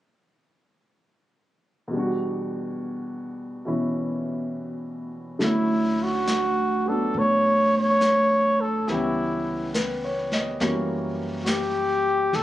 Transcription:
1.88 5.37 E2 soft
1.88 3.63 B2 soft
1.93 5.40 G3 soft
1.93 5.41 D4 soft
1.99 5.43 F#4 soft
3.65 5.39 B2 soft
3.65 5.40 E3 soft
3.65 5.40 C#4 soft
3.65 5.40 E4 soft
5.39 7.10 D2 medium
5.39 8.87 D3 soft
5.39 6.84 F#3 soft
5.39 8.88 A3 soft
5.39 8.89 C#4 soft
5.39 brush sweep soft
5.39 snare soft
5.44 6.05 E4 medium
5.44 8.89 E4 soft
6.03 6.90 F#4 medium
6.27 snare soft
6.27 hi-hat pedal soft
6.86 8.87 F#3 soft
6.86 8.88 B3 soft
6.86 8.89 D4 soft
6.86 7.20 A4 medium
7.14 8.83 A2 medium
7.14 brush sweep soft
7.18 7.75 C#5 medium
7.77 8.62 C#5 medium
8.01 snare soft
8.01 hi-hat pedal soft
8.61 8.91 A4 medium
8.87 10.56 C#2 medium
8.87 10.59 E3 soft
8.87 10.59 G3 soft
8.87 10.61 B3 soft
8.87 10.60 C#4 soft
8.87 9.75 E4 medium
8.87 brush sweep soft
8.87 snare soft
8.91 10.62 G4 soft
9.74 10.28 B4 soft
9.74 snare soft
9.74 hi-hat pedal soft
10.04 10.48 C#5 soft
10.32 10.77 D#5 soft
10.32 snare soft
10.60 12.29 F#2 medium
10.60 12.33 E3 soft
10.60 12.34 F#3 medium
10.60 12.33 G3 soft
10.60 12.33 A#3 soft
10.60 12.34 C#4 soft
10.60 brush sweep soft
10.60 snare soft
11.44 11.50 F#4 soft
11.44 12.37 G4 medium
11.44 snare soft
11.44 hi-hat pedal soft
12.33 12.42 B1 medium
12.33 12.42 A4 medium
12.33 brush sweep soft
12.33 snare soft

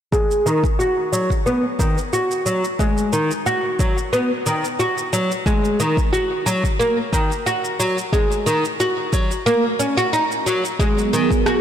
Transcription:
0.12 0.45 G#3 medium
0.12 kick loud
0.12 shaker soft
0.31 shaker soft
0.46 0.63 D#3 medium
0.46 shaker medium
0.64 kick medium
0.64 shaker soft
0.79 1.11 F#4 medium
0.79 shaker soft
1.13 1.30 F#3 medium
1.13 shaker medium
1.30 kick medium
1.30 shaker soft
1.46 1.63 B3 medium
1.46 shaker soft
1.79 1.96 D#3 medium
1.79 kick medium
1.79 shaker medium
1.98 shaker soft
2.13 2.45 F#4 medium
2.13 shaker soft
2.31 shaker soft
2.46 2.63 F#3 medium
2.46 shaker medium
2.64 shaker soft
2.79 3.11 G#3 medium
2.79 kick loud
2.79 shaker soft
2.98 shaker soft
3.13 3.30 D#3 medium
3.13 shaker medium
3.31 shaker soft
3.46 3.78 F#4 medium
3.46 shaker soft
3.79 3.96 F#3 medium
3.79 kick loud
3.79 shaker medium
3.98 shaker soft
4.13 4.30 B3 medium
4.13 shaker soft
4.46 4.63 D#3 medium
4.46 shaker medium
4.65 shaker soft
4.80 5.11 F#4 medium
4.80 shaker soft
4.98 shaker soft
5.13 5.30 F#3 medium
5.13 shaker medium
5.32 shaker soft
5.46 5.78 G#3 medium
5.46 kick loud
5.46 shaker soft
5.65 shaker soft
5.80 5.97 D#3 medium
5.80 shaker medium
5.97 kick medium
5.97 shaker soft
6.13 6.45 F#4 medium
6.13 shaker soft
6.46 6.63 F#3 medium
6.46 shaker medium
6.64 kick medium
6.64 shaker soft
6.79 6.96 A#3 medium
6.79 shaker soft
7.13 7.30 D#3 medium
7.13 kick medium
7.13 shaker medium
7.32 shaker soft
7.46 7.78 F#4 medium
7.46 shaker soft
7.65 shaker soft
7.80 7.97 F#3 medium
7.80 shaker medium
7.98 shaker soft
8.13 8.45 G#3 medium
8.13 kick loud
8.13 shaker soft
8.32 shaker soft
8.46 8.63 D#3 medium
8.46 shaker medium
8.65 shaker soft
8.80 9.12 F#4 medium
8.80 shaker soft
9.13 9.30 F#3 medium
9.13 kick loud
9.13 shaker medium
9.31 shaker soft
9.46 9.63 A#3 medium
9.46 shaker soft
9.79 9.96 C#4 medium
9.79 shaker medium
9.97 10.06 F#4 medium
9.97 shaker soft
10.13 10.23 D#4 medium
10.13 shaker soft
10.32 shaker soft
10.46 10.62 F#3 medium
10.46 shaker medium
10.65 shaker soft
10.79 11.61 F#3 medium
10.79 11.11 G#3 medium
10.79 11.61 B3 medium
10.79 11.61 G#4 medium
10.79 11.61 A#4 medium
10.79 kick loud
10.79 shaker soft
10.98 shaker soft
11.13 11.30 D#3 medium
11.13 shaker medium
11.31 kick medium
11.31 shaker soft
11.46 11.61 F#4 medium
11.46 cross-stick medium
11.46 shaker soft

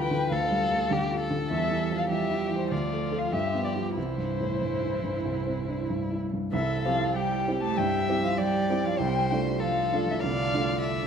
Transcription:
0.00 0.28 D2 medium
0.00 0.11 D3 soft
0.00 1.54 E3 soft
0.00 0.15 G3 medium
0.00 0.24 F4 soft
0.00 0.34 B4 medium
0.00 0.30 G5 medium
0.11 0.43 D3 soft
0.31 1.47 D2 soft
0.31 0.93 A4 medium
0.31 1.19 F5 medium
0.51 0.83 G3 soft
0.71 0.91 A3 soft
0.89 1.23 D3 soft
0.89 1.34 G3 soft
0.89 1.20 G4 medium
1.11 1.43 F4 soft
1.21 2.09 A4 soft
1.30 1.51 D3 soft
1.49 2.68 E2 soft
1.49 2.06 G3 soft
1.49 1.93 E5 medium
1.71 2.03 E3 soft
1.91 2.11 F3 soft
1.97 2.03 F5 medium
2.09 2.43 E3 soft
2.09 2.73 G3 soft
2.09 2.70 G4 soft
2.09 2.55 E5 medium
2.31 2.64 E4 soft
2.51 2.71 E3 soft
2.58 2.73 C5 soft
2.71 3.31 D2 soft
2.71 3.32 F3 soft
2.71 3.34 F4 soft
2.71 3.20 D5 medium
2.91 3.25 A3 soft
3.12 3.31 F4 soft
3.12 3.31 A4 soft
3.18 3.33 F5 soft
3.32 3.95 G2 soft
3.32 3.98 F3 soft
3.32 3.97 G4 soft
3.32 3.64 E5 soft
3.55 3.89 B3 soft
3.64 3.72 D5 soft
3.75 3.95 F4 soft
3.75 3.95 G4 soft
3.97 5.22 C2 soft
3.97 6.32 E3 soft
3.97 6.18 E4 soft
3.97 5.86 C5 medium
4.18 4.53 G2 soft
4.40 4.62 A2 soft
4.62 4.96 G2 soft
4.83 5.17 E4 soft
5.03 5.38 G2 soft
5.25 6.49 C2 soft
5.47 5.81 C4 soft
5.69 5.90 D4 soft
5.90 6.24 G2 soft
6.12 6.45 E4 soft
6.33 6.54 G2 soft
6.52 6.83 C2 soft
6.52 6.60 E3 soft
6.52 7.17 A4 medium
6.52 6.82 E5 medium
6.83 7.15 F3 soft
6.83 7.43 C4 soft
6.83 7.43 E4 soft
6.83 7.43 G4 soft
6.83 7.14 F5 medium
7.15 7.61 G3 medium
7.15 7.76 G4 soft
7.15 7.61 G5 medium
7.47 7.75 C4 soft
7.47 7.75 E4 soft
7.47 7.75 G4 soft
7.62 7.78 A3 medium
7.62 7.79 A5 medium
7.77 8.07 G2 soft
7.77 8.23 G3 medium
7.77 8.40 E5 medium
7.77 8.23 G5 medium
8.09 8.66 C4 soft
8.09 8.66 E4 soft
8.09 8.66 G4 soft
8.23 8.40 F3 medium
8.23 8.38 F5 medium
8.38 8.86 G3 medium
8.38 9.00 D5 medium
8.38 8.87 G5 medium
8.70 8.97 C4 soft
8.70 8.97 E4 soft
8.70 8.98 G4 soft
8.84 9.02 F3 medium
8.84 9.01 F5 medium
8.99 9.29 C2 soft
8.99 9.31 G3 medium
8.99 9.61 C5 medium
8.99 9.29 G5 medium
9.30 9.64 G3 soft
9.30 9.88 A3 soft
9.30 9.88 D4 soft
9.30 9.89 F4 soft
9.30 9.38 G5 medium
9.59 10.07 F3 soft
9.59 10.22 A4 soft
9.59 10.07 F5 medium
9.93 10.20 A3 soft
9.93 10.20 D4 soft
9.93 10.20 F4 soft
10.08 10.22 E3 soft
10.08 10.16 E5 medium
10.20 10.53 C2 soft
10.20 11.06 D3 soft
10.20 11.06 D5 medium
10.20 10.81 F5 medium
10.54 11.06 A3 soft
10.54 11.06 D4 soft
10.54 11.06 F4 soft
10.82 11.06 E5 medium

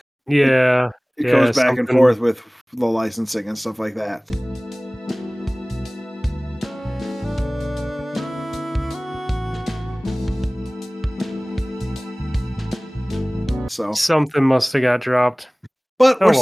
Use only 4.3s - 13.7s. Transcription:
4.30 4.57 B1 medium
4.30 4.93 G3 medium
4.30 4.93 B3 medium
4.30 4.94 E4 medium
4.30 4.94 A4 medium
4.30 10.01 B4 medium
4.30 7.35 E5 medium
4.30 10.01 A5 medium
4.30 7.35 E6 medium
4.30 kick loud
4.30 closed hi-hat medium
4.55 closed hi-hat soft
4.72 closed hi-hat medium
4.94 muted fingered electric bass stroke soft
5.07 6.36 G3 medium
5.07 6.36 B3 medium
5.07 6.37 E4 medium
5.07 6.37 F#4 medium
5.07 snare medium
5.07 closed hi-hat medium
5.47 muted fingered electric bass stroke soft
5.47 kick medium
5.47 closed hi-hat medium
5.70 5.83 B1 medium
5.70 closed hi-hat medium
5.85 closed hi-hat medium
6.24 6.55 D2 medium
6.24 kick medium
6.24 closed hi-hat medium
6.61 7.26 C#4 medium
6.61 muted fingered electric bass stroke soft
6.61 snare loud
6.61 closed hi-hat medium
6.85 6.98 B1 medium
6.98 7.32 G3 medium
6.98 7.33 B3 medium
6.98 7.33 E4 medium
6.98 7.34 A4 medium
6.98 snare soft
6.98 open hi-hat medium
7.22 7.35 A1 medium
7.22 8.16 D4 medium
7.37 7.87 B1 loud
7.37 8.01 D3 medium
7.37 8.02 B3 medium
7.37 8.03 A4 medium
7.37 8.02 C#5 medium
7.37 10.03 C#6 medium
7.37 kick loud
7.37 closed hi-hat medium
7.60 closed hi-hat soft
7.77 closed hi-hat medium
7.99 muted fingered electric bass stroke soft
8.13 9.41 D3 medium
8.13 9.41 B3 medium
8.13 9.42 C#4 medium
8.13 9.43 E4 medium
8.13 snare loud
8.13 closed hi-hat medium
8.18 8.96 E4 loud
8.53 muted fingered electric bass stroke soft
8.53 closed hi-hat medium
8.75 8.88 C#2 medium
8.75 kick medium
8.91 10.07 F#4 loud
8.91 closed hi-hat medium
9.14 muted fingered electric bass stroke soft
9.29 9.60 A1 medium
9.29 kick medium
9.29 closed hi-hat medium
9.53 snare soft
9.66 9.99 A1 medium
9.66 snare loud
9.66 closed hi-hat medium
10.04 10.68 B1 medium
10.04 11.03 G3 medium
10.04 10.13 A3 medium
10.04 11.04 E4 medium
10.04 13.45 A4 medium
10.04 11.05 A4 loud
10.04 13.45 G5 medium
10.04 13.45 B5 medium
10.04 13.45 E6 medium
10.04 snare soft
10.04 open hi-hat medium
10.11 11.07 B3 medium
10.28 kick medium
10.44 kick loud
10.44 closed hi-hat medium
10.66 closed hi-hat soft
10.82 closed hi-hat medium
11.04 muted fingered electric bass stroke soft
11.04 kick medium
11.18 12.46 G3 medium
11.18 12.47 B3 medium
11.18 12.47 E4 medium
11.18 12.48 A4 medium
11.18 snare medium
11.18 closed hi-hat medium
11.58 muted fingered electric bass stroke soft
11.58 kick medium
11.58 closed hi-hat medium
11.80 11.94 B1 medium
11.80 closed hi-hat medium
11.96 closed hi-hat medium
12.20 12.32 D2 medium
12.34 12.52 B1 medium
12.34 kick medium
12.34 closed hi-hat medium
12.57 12.69 A1 medium
12.57 snare soft
12.71 snare loud
12.71 closed hi-hat medium
12.95 13.08 B1 medium
13.08 13.29 G1 medium
13.08 13.42 G3 medium
13.08 13.43 B3 medium
13.08 13.43 E4 medium
13.08 13.44 A4 medium
13.08 snare soft
13.08 closed hi-hat medium
13.33 13.46 A1 medium
13.47 13.68 B1 loud
13.47 13.68 D3 medium
13.47 13.68 F#3 medium
13.47 13.68 A3 medium
13.47 13.68 B3 medium
13.47 13.68 C#4 medium
13.47 13.68 F#4 medium
13.47 13.68 A4 medium
13.47 13.68 C#5 medium
13.47 13.68 B5 medium
13.47 13.68 C#6 medium
13.47 kick loud
13.47 closed hi-hat medium

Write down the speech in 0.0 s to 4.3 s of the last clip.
yeah, it Yeah, goes back and forth with the licensing and stuff like that.